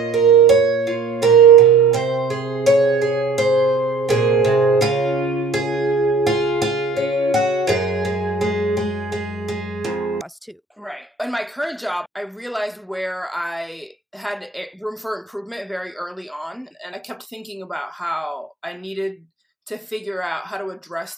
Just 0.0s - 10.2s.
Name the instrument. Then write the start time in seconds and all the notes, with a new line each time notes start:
twelve-string acoustic guitar
Already playing: A#2 F4 C#5 D#5
0.14 A#4
0.49 C#5
0.87 F4
1.22 A#2 A#4
1.58 B2
1.93 C3 C5
2.30 G#4
2.66 C#5
3.02 G#4
3.38 C5
4.09 A#2 G#4
4.44 C3
4.81 C#3 F4
5.54 G#4
6.27 F4
6.62 F4
6.96 C#4
7.34 F#4
7.67 F#2 G#3 G#4
8.05 G#3
8.41 G#3
8.77 G#3
9.12 G#3
9.48 G#3
9.84 F2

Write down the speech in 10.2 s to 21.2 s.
us too. Right. In my current job, I realized where I had room for improvement very early on. And I kept thinking about how I needed to figure out how to address